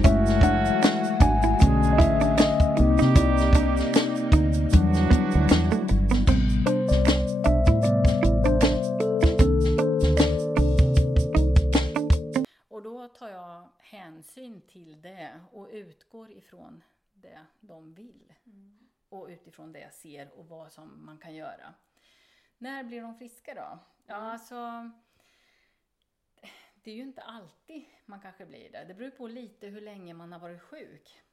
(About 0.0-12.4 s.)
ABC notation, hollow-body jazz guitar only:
X:1
M:4/4
L:1/16
Q:"Swing 16ths" 1/4=77
K:Amix
V:1 name="Hollow-body jazz guitar"
C z D z3 D E z2 E D D z2 _E | E z D z3 _E z3 B, z2 A, z B, | =C z D z3 D E z2 E D D z2 E | =C z D z3 D z3 _E z2 D z C |]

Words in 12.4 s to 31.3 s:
Och då tar jag hänsyn till det och utgår ifrån det de vill. Och utifrån det jag ser och vad som man kan göra. När blir de friska då? Ja, alltså... Det är ju inte alltid man kanske blir det. Det beror på lite hur länge man har varit sjuk.